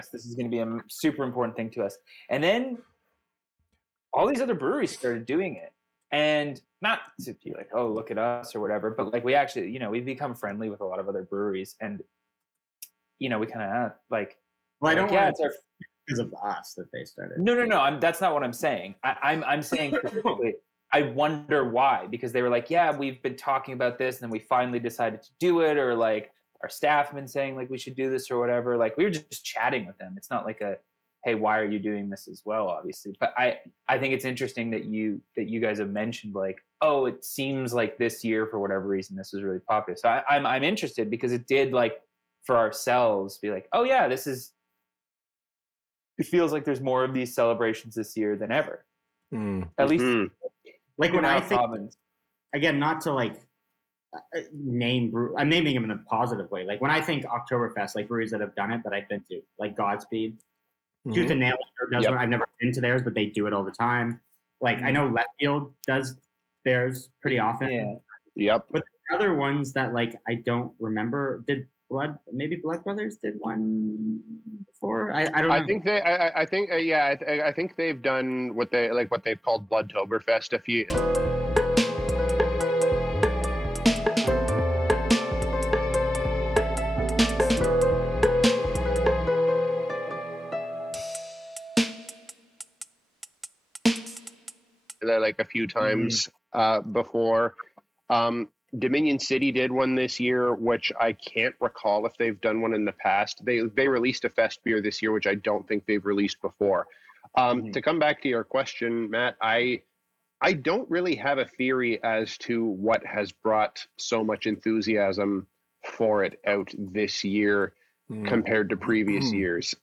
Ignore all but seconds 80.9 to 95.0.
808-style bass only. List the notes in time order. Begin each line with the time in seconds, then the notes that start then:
80.94 E1
81.25 E1
81.46 B1
81.56 E1
81.98 E1
82.08 B1
82.92 E1
83.13 G#2
83.23 B1
83.54 G#1
83.65 E1
84.27 A1
84.48 A2
84.59 E2
84.90 A1
85.32 A1
85.42 A1
86.25 A1
86.56 A1
86.98 A1
87.61 E1
87.92 E1
88.13 B1
88.23 E1
88.65 E1
88.75 B1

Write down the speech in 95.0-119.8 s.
like a few times uh, before. Um, Dominion City did one this year, which I can't recall if they've done one in the past. They they released a fest beer this year, which I don't think they've released before. Um, Mhm. To come back to your question, Matt, I I don't really have a theory as to what has brought so much enthusiasm for it out this year Mm. compared to previous Mhm. years.